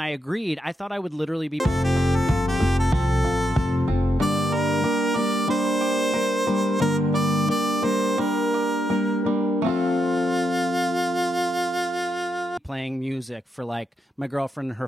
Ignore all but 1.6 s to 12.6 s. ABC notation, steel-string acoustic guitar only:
X:1
M:4/4
L:1/8
Q:"Swing 16ths" 1/4=90
K:F
V:1 name="Steel-string acoustic guitar"
[F,CFA]2 [F,CFA] [CFA] [F,CFA]2 [F,CFA] [CFA] | [G,,D,G,B,DB]2 [G,B,DB] [G,B,DB] [G,B,DB]2 [G,B,DB] [G,B,DB] | [G,,D,G,B,DB]2 [G,B,DB] [G,B,DB] [G,B,DB]2 [G,B,DB] [G,B,DB] | [F,CFA]8 |]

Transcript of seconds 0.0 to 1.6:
i agreed i thought i would literally be